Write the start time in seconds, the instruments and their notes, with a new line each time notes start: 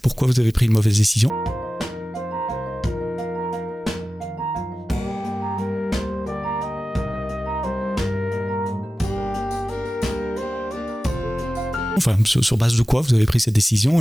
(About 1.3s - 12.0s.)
Already playing: upright bass F2, steel-string acoustic guitar F3 A#3 D#4, ukulele A#4 D#5 F5 A#5, trumpet A#4
1.45 steel-string acoustic guitar A#4, trumpet C5, ukulele F5, kick, closed hi-hat
1.62 ukulele D#5
1.80 upright bass F2, steel-string acoustic guitar D#4, ukulele A#4, trumpet A#4, snare, closed hi-hat
2.14 steel-string acoustic guitar D#4, trumpet C5, ukulele F5, closed hi-hat
2.31 ukulele A#5
2.48 upright bass C2, steel-string acoustic guitar A#4, trumpet C5, ukulele F5, closed hi-hat
2.66 ukulele D#5
2.83 upright bass F2, steel-string acoustic guitar F3 D#4, ukulele A#4, trumpet A#4, kick, closed hi-hat
3.01 ukulele D#5
3.18 steel-string acoustic guitar D#4, ukulele F5, closed hi-hat
3.35 ukulele A#5
3.52 steel-string acoustic guitar D#4, ukulele F5, closed hi-hat
3.69 ukulele D#5
3.86 upright bass F2, ukulele A#4, snare, closed hi-hat
4.20 steel-string acoustic guitar D#3, ukulele F5, closed hi-hat
4.37 ukulele A#5
4.54 upright bass F#2, steel-string acoustic guitar F3, ukulele F5, closed hi-hat
4.72 ukulele D#5
4.89 steel-string acoustic guitar G2 A#3, upright bass G2, trumpet G4, ukulele A#4, kick, crash
5.07 ukulele D5
5.23 steel-string acoustic guitar A#3, ukulele G5, closed hi-hat
5.41 ukulele A#5
5.57 steel-string acoustic guitar G3 A#3, trumpet A#4, ukulele G5, closed hi-hat
5.75 ukulele D5
5.92 upright bass D2, steel-string acoustic guitar A#3, ukulele A#4, trumpet C5, kick, snare, closed hi-hat
6.25 steel-string acoustic guitar D3 A#4, trumpet D5, ukulele G5, closed hi-hat
6.43 ukulele A#5
6.60 trumpet D#5, ukulele G5, closed hi-hat
6.77 ukulele D5
6.95 upright bass C2, steel-string acoustic guitar C3 D#4 A#4, ukulele A#4, kick, closed hi-hat
7.12 ukulele C5
7.29 steel-string acoustic guitar D#4, ukulele D#5, closed hi-hat
7.46 ukulele A#5
7.63 steel-string acoustic guitar G3 A#4, trumpet C5, ukulele D#5, closed hi-hat
7.80 ukulele C5
7.97 upright bass G2, ukulele A#4, trumpet A#4, kick, snare, closed hi-hat
8.31 steel-string acoustic guitar A#2, ukulele D#5, closed hi-hat
8.48 ukulele A#5
8.66 steel-string acoustic guitar A2, ukulele D#5, closed hi-hat
8.83 ukulele C5
9.00 upright bass G1, steel-string acoustic guitar G3 A#3 D4 G4, ukulele G4, trumpet G4, kick, closed hi-hat, tambourine
9.17 ukulele A#4
9.34 steel-string acoustic guitar A#3 D4 G4, ukulele D5, closed hi-hat
9.51 ukulele G5, tambourine
9.68 steel-string acoustic guitar G3 A#3 D4, trumpet A#4, ukulele D5, closed hi-hat, tambourine
9.72 steel-string acoustic guitar G4
9.85 ukulele A#4, tambourine
10.02 upright bass D2, steel-string acoustic guitar D4 G4, ukulele G4, kick, snare, closed hi-hat, tambourine
10.07 steel-string acoustic guitar G3 A#3
10.36 steel-string acoustic guitar G3, trumpet C5, ukulele D5, closed hi-hat
10.40 steel-string acoustic guitar A#3 D4 G4
10.53 ukulele G5
10.71 steel-string acoustic guitar D4 G4, ukulele D5, trumpet D5, closed hi-hat
10.76 steel-string acoustic guitar A#3
10.88 ukulele A#4, tambourine
11.04 upright bass F1, steel-string acoustic guitar F3 C4 F4, ukulele F4, trumpet C5, kick, closed hi-hat, tambourine
11.08 steel-string acoustic guitar A4
11.22 ukulele A4
11.38 steel-string acoustic guitar F4 A4, ukulele C5, closed hi-hat, tambourine
11.43 steel-string acoustic guitar C4
11.55 ukulele F5, tambourine
11.73 steel-string acoustic guitar F3 C4, trumpet A4, ukulele C5, glockenspiel F6, closed hi-hat
11.78 steel-string acoustic guitar F4 A4
11.90 ukulele A4